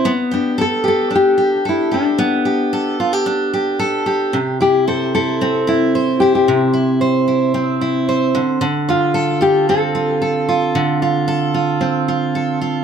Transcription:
<<
  \new Staff \with { instrumentName = "Nylon-string guitar" } { \time 4/4 \key c \major \tempo 4 = 112 r8 d'8 a'8 a'8 g'4 e'8 d'8~ | d'4. r2 r8 | r8 g'8 a'8 a'4 e'4 g'16 g'16~ | g'4.~ g'16 r2 r16 |
r8 f'4 g'8 a'2~ | a'2. r4 | }
  \new Staff \with { instrumentName = "Steel-string acoustic guitar" } { \time 4/4 \key c \major b8 g'8 a'8 g'8 d'8 g'8 a'8 g'8 | b8 g'8 a'8 f'16 g'16 d'8 g'8 a'8 g'8 | c8 e'8 c''8 e'8 c'8 e'8 c''8 e'8 | c8 e'8 c''8 e'8 c'8 e'8 c''8 d8 |
d8 f'8 a'8 f'8 c'8 f'8 a'8 f'8 | d8 f'8 a'8 f'8 c'8 f'8 a'8 f'8 | }
>>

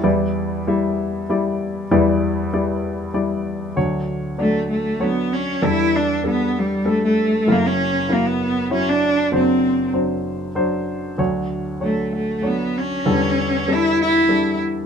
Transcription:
<<
  \new Staff \with { instrumentName = "Grand piano" } { \time 3/4 \key d \major \tempo 4 = 97 <g e' d''>4 <g e' e''>4 <g e' d''>4 | <g e' d''>4 <g e' d''>4 <g e' d''>4 | <fis d' cis''>4 <fis d' d''>4 <fis d' cis''>4 | <g d' a'>4 <g d' a'>4 <g d' a'>4 |
<fis e' ais'>4 <fis e' ais'>4 <fis e' cis''>4 | <fis d' c''>4 <fis d' c''>4 <fis d' c''>4 | <fis d' cis''>4 <fis d' cis''>4 <fis d' cis''>4 | <d g a'>4 <g d' a'>4 <g d' a'>4 | }
  \new Staff \with { instrumentName = "Grand piano" } { \clef bass \time 3/4 \key d \major <e, e>2. | <e, e>2. | <d, d>2. | <e, e>2. |
<fis,, fis,>2. | <fis,, fis,>2. | <d, d>2. | <e, e>2. | }
  \new Staff \with { instrumentName = "Cello" } { \time 3/4 \key d \major r2. | r2. | r4 a8 a8 b8 cis'8 | e'8 d'8 b8 g8 a16 a8. |
ais16 cis'8. ais16 b8. cis'16 d'8. | c'4 r2 | r4 a8 a8 b8 cis'8~ | cis'4 e'8 e'4 r8 | }
>>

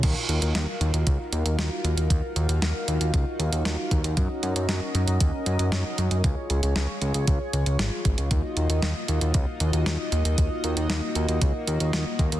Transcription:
<<
  \new Staff \with { instrumentName = "Analog synth pad" } { \time 4/4 \key ees \minor \tempo 4 = 116 << { <ees' f' bes' f''>1~ | <ees' f' bes' f''>1 | <des' bes' ees''>1 | <aes' des''>1 |
<bes ees' ges' ees''>1~ | <bes ees' ges' ees''>1 | } \\ { ges'1~ | ges'1~ | ges'1 | f'1~ |
f'1~ | f'1 | } >> }
  \new Staff \with { instrumentName = "Analog synth bass" } { \clef bass \time 4/4 \key ees \minor ees,16 r16 ees,16 ees,16 ees,16 r16 ees,16 ees,16 des,16 r16 ees,16 ees,16 ees,16 r16 ees,16 ees,16 | ees,16 r16 ees,16 ees,16 ees,16 r16 ees,16 ees,16 des,16 r16 ees,16 ees,16 ees,16 r16 ees,16 ees,16 | ges,16 r16 ges,16 ges,16 ges,16 r16 ges,16 ges,16 ees,16 r16 ges,16 ges,16 ges,16 r16 ges,16 ges,16 | des,16 r16 des,16 des,16 des,16 r16 des,16 des,16 des,16 r16 des,16 des,16 aes,,16 r16 aes,,16 des,16 |
ees,16 r16 ees,16 ees,16 ees,16 r16 ees,16 ees,16 des,16 r16 ees,16 ees,16 ees,16 r16 ees,16 ees,16 | ees,16 r16 ees,16 ees,16 ees,16 r16 ees,16 ees,16 des,16 r16 ees,16 ees,16 ees,16 r16 ees,16 ees,16 | }
  \new DrumStaff \with { instrumentName = "Drums" } \drummode { \time 4/4 <cymc hh bd>8 hh16 hh16 <hh sn>8 hh16 hh16 <hh bd>8 hh16 hh16 <hh sn>8 hh16 hh16 | <hh bd>8 hh16 hh16 <hh sn>8 hh16 hh16 <hh bd>8 hh16 hh16 <hh sn>8 <hh bd>16 hh16 | <hh bd>8 hh16 hh16 <hh sn>8 hh16 hh16 <hh bd>8 hh16 hh16 <hh sn>8 hh16 hh16 | <hh bd>8 hh16 hh16 <hh sn>8 hh16 hh16 <hh bd>8 hh16 hh16 <hh sn>8 <hh bd>16 hh16 |
<hh bd>8 hh16 hh16 <hh sn>8 hh16 hh16 <hh bd>8 hh16 hh16 <hh sn>8 hh16 hh16 | <hh bd>8 hh16 hh16 <hh sn>8 hh16 hh16 <hh bd>8 hh16 hh16 <hh sn>8 <hh bd>16 hh16 | }
>>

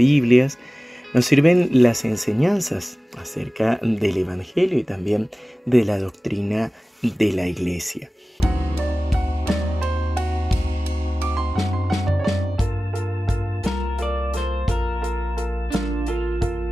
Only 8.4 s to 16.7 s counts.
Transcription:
<<
  \new Staff \with { instrumentName = "Clean electric guitar" } { \time 12/8 \key g \minor \tempo 4. = 58 r1. | r4. bes'8 d''8 c''8 bes'4 r2 | }
  \new Staff \with { instrumentName = "Upright piano" } { \time 12/8 \key g \minor <fis c' ees' fis''>8 d''8 fis''8 <fis c' ees' d''>8 c''8 fis'8 r4 d'''16 c'''16 fis''16 c'''16 fis''16 d''16 <cis'' d''>8 | <f' a' bes'>8 <f' a' bes'>8 <f' a' bes'>8 <f' a' bes'>8 <f' a' bes'>8 <f' a' bes'>8 <f' a' bes'>8 <f' a' bes'>8 <f' a' bes'>8 <f' a' bes'>8 <f' a' bes'>8 <f' a' bes'>8 | }
  \new Staff \with { instrumentName = "Electric slide guitar" } { \time 12/8 \key g \minor r1. | r1 r8 d'8 f'4 | }
  \new Staff \with { instrumentName = "Tonewheel organ" } { \time 12/8 \key g \minor <cis e fis'>8 <c' ees' fis'>1~ <c' ees' fis'>4. | <bes f' a''>1. | }
  \new Staff \with { instrumentName = "Sub bass" } { \clef bass \time 12/8 \key g \minor d,4. ees,4. d,4. fis,4. | g,4. c,4. bes,,4. a,,4. | }
  \new DrumStaff \with { instrumentName = "Drums" } \drummode { \time 12/8 <bd cymr>8 cymr8 <bd cymr>8 <cymr sn>8 cymr8 cymr8 <bd cymr sn>8 cymr8 cymr8 sn8 sn16 toml16 sn8 | <hh bd>8 hh8 <hh bd>8 <hh sn>8 hh8 <hh sn>8 <hh bd>8 hh8 hh8 <hh sn>8 hh8 <hh bd>8 | }
>>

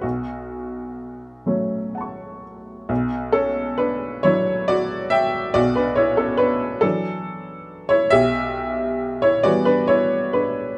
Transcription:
<<
  \new Staff \with { instrumentName = "Upright piano" } { \time 6/8 \key b \minor \tempo 4. = 45 << { r2 <fis'' a'' cis'''>4 | r8 cis'8 d'8 e'8 fis'8 g''8 | fis'16 d'16 e'16 cis'16 d'8 d'4~ d'16 e'16 | g'4~ g'16 e'16 fis'16 d'16 e'8 d'8 | } \\ { fis'2~ fis'8 r8 | r8 a'8 b'8 cis''8 d''8 e''8 | d''16 b'16 cis''16 a'16 b'8 a'4~ a'16 cis''16 | e''4~ e''16 cis''16 d''16 b'16 cis''8 b'8 | } >> }
  \new Staff \with { instrumentName = "Upright piano" } { \clef bass \time 6/8 \key b \minor b,,4. <fis a cis'>4. | b,,4. <fis d'>4. | b,,4. <e fis>4. | b,,4. <e g b>4. | }
>>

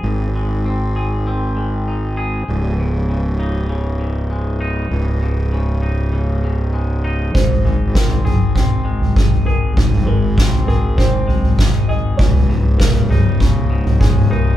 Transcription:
<<
  \new Staff \with { instrumentName = "Felt piano" } { \time 4/4 \key aes \mixolydian \tempo 4 = 99 r1 | r1 | r1 | c''4 bes'8 aes'4 r8 aes'8 bes'8~ |
bes'8 bes'4 bes'8 c''4 r8 ees''8 | des''4 bes'8 aes'4 r8 aes'8 bes'8 | }
  \new Staff \with { instrumentName = "Clean electric guitar" } { \clef bass \time 4/4 \key aes \mixolydian <aes, aes c' ees' aes'>8 aes8 c'8 aes'8 c'8 aes8 ees'8 aes'8 | des,8 aes,8 des8 ees'8 des8 aes,8 aes8 ees'8 | des,8 aes,8 des8 ees'8 des8 aes,8 aes8 ees'8 | aes,8 aes8 c'8 aes'8 c'8 aes8 ees'8 aes'8 |
aes,8 aes8 c'8 aes'8 c'8 aes8 ees'8 aes'8 | des,8 aes,8 des8 ees'8 des8 aes,8 aes8 ees'8 | }
  \new Staff \with { instrumentName = "Fingered electric bass" } { \clef bass \time 4/4 \key aes \mixolydian aes,,1 | des,,1 | des,,1 | aes,,1 |
aes,,1 | des,,1 | }
  \new DrumStaff \with { instrumentName = "Drums" } \drummode { \time 4/4 r4 r4 r4 r4 | r4 r4 r4 r4 | r4 r4 r4 r4 | <bd tomfh>16 tomfh16 tomfh8 <bd sn>16 tomfh16 <tomfh toml>8 <bd tomfh>8. tomfh16 <bd toml>16 tomfh16 tomfh8 |
<bd tomfh>16 <tomfh toml>8. <bd sn>16 tomfh16 tomfh8 <bd tomfh>8 tomfh16 tomfh16 <bd sn toml>8 tomfh8 | <bd tomfh>16 tomfh16 tomfh8 <bd sn>16 tomfh16 <tomfh toml>8 <bd tomfh>8. tomfh16 <bd toml>16 tomfh16 tomfh8 | }
>>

